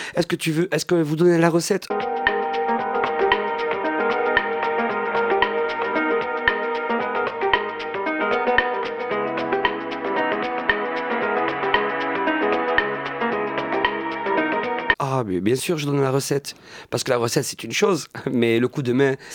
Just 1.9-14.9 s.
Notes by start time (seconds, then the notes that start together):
Already playing: B2 G3 B3 D#4 A#4 G5
1.90 cabasa
2.00 B3, kick, cabasa
2.16 cabasa
2.27 G#3, cross-stick, cabasa
2.42 cabasa
2.53 cabasa
2.68 A#3, cabasa
2.78 G#3 B3 G#4 B4, kick, cabasa
2.93 G#1 B3 G#4 A#4, cajon slap, cabasa
3.04 cajon bass, cabasa
3.19 G4, cajon slap, cabasa
3.31 G#3, cross-stick, cabasa
3.47 cabasa
3.59 cabasa
3.71 G3, kick, cajon slap, cabasa
3.84 D#4, cabasa
3.98 G#3 B3 G#4 A#4, cabasa
4.10 B3, cajon bass, cabasa
4.25 B3 G#4 A#4, cabasa
4.36 G#1 G#3, cross-stick, cabasa
4.52 cabasa
4.63 cajon slap, cabasa
4.78 A#3, cabasa
4.89 G#1 G#3 B3 G#4 A#4, kick, cabasa
5.05 G#3 A#4, cabasa
5.15 cajon bass, cabasa
5.30 G4, cajon slap, cabasa
5.42 G#3, cross-stick, cabasa
5.57 cabasa
5.69 cabasa
5.82 G3, cajon slap, cabasa
5.93 D#2 B3 D#4, cabasa
5.98 A#4
6.10 G#3, cabasa
6.21 B3, kick, cabasa
6.37 cabasa
6.48 G#3, cross-stick, cabasa
6.63 cabasa
6.75 cabasa
6.89 A#3, cabasa
6.99 G#3 B3 G#4 B4, kick, cabasa
7.14 G#1 B3 G#4 A#4, cajon slap, cabasa
7.27 cajon bass, cabasa
7.41 G4, cajon slap, cabasa
7.53 G#3, cross-stick, cabasa
7.69 cabasa
7.80 cabasa
7.94 G3, kick, cajon slap, cabasa
8.06 D#4, cabasa
8.19 G#3 B3 G#4 A#4, cabasa
8.31 B3, cajon bass, cabasa
8.47 B3, cabasa
8.58 B3, cross-stick, cabasa
8.73 G3, cabasa
8.83 G#2, cajon slap, cabasa
8.99 B3, cabasa
9.10 C#2 C#3 E3 G#3 B3 E4 G#4, kick, cabasa
9.23 B3 E4
9.27 G#3, cabasa
9.37 cajon bass, mid tom, cabasa
9.52 G4, cajon slap, cabasa
9.63 G#3, cross-stick, cabasa
9.80 cabasa
9.91 cabasa
10.04 G3, cajon slap, cabasa
10.14 B1 E3 B3 D#4, cabasa
10.31 G#3, mid tom, cabasa
10.42 B3, kick, cabasa
10.58 mid tom, cabasa
10.69 G#3, cross-stick, cabasa
10.85 cabasa
10.96 cabasa
11.10 A#3, cabasa
11.20 G#3 B3 E4 A#4, kick, cabasa
11.36 C#2 B3 E4 G#4, cajon slap, cabasa
11.48 cajon bass, mid tom, cabasa
11.63 G4, cajon slap, cabasa
11.74 G#3, cross-stick, cabasa
11.89 cabasa
12.01 cabasa
12.15 G3, kick, cajon slap, cabasa
12.27 D#4, cabasa
12.41 G#3 B3 E4 G#4, cabasa
12.52 B3, cajon bass, mid tom, cabasa
12.68 B3 E4 G#4, cabasa
12.78 C#2 G#3, cross-stick, cabasa
12.94 cabasa
13.05 cajon slap, cabasa
13.21 A#3, cabasa
13.31 C#2 G#3 B3 E4 G#4 A#4, kick, cabasa
13.47 G#3 E4, cabasa
13.58 cajon bass, mid tom, cabasa
13.72 G4, cajon slap, cabasa
13.85 G#3, cross-stick, cabasa
14.00 cabasa
14.11 cabasa
14.26 G3, cajon slap, cabasa
14.36 B1 E3 B3 D#4, cabasa
14.52 G#3, mid tom, cabasa
14.63 B3, kick, cabasa
14.79 mid tom, cabasa
14.90 G#3, cross-stick, cabasa